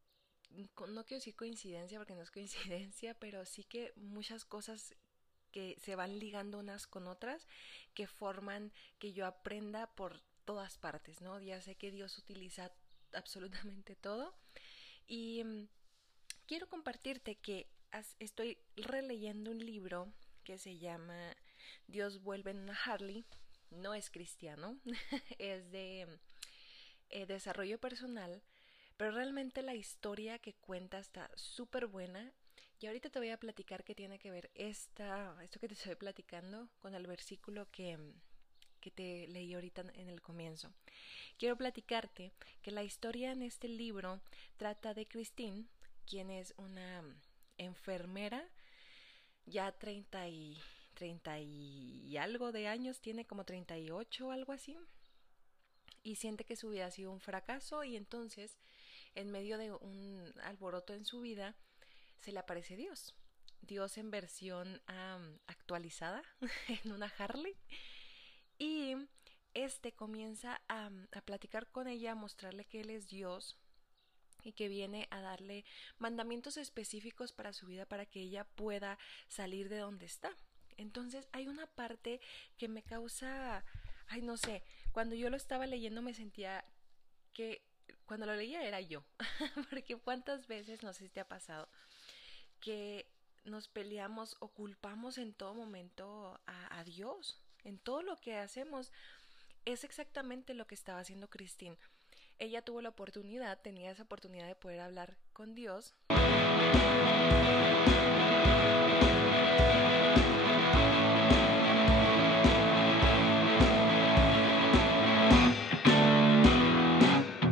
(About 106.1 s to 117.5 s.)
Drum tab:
CC |--------|--------|--------|--------|
HH |o-o-o-o-|o-o-o-o-|o-o-o-o-|o-o-o-o-|
SD |--o---o-|--o---o-|--o---o-|--o---o-|
BD |o-o-o-o-|o-o-o-o-|o-o-o-o-|o-o-o-o-|

CC |x-x-x-x-|
HH |--------|
SD |o-o-o-o-|
BD |o---o---|